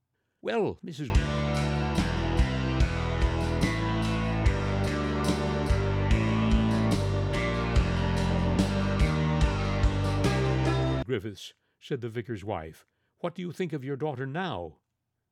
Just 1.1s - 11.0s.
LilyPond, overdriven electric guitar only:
\new Staff \with { instrumentName = "Overdriven electric guitar" } { \clef bass \time 4/4 \key g \dorian \tempo 4 = 72 d4 e,8 c8 e,4 a,4 | g,8 d4 g,8 a,4 g,8 bes,8 | f,4 g,8 ees8 g,4 c4 | }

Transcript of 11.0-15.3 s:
Griffiths, said the vicar's wife, what do you think of your daughter now?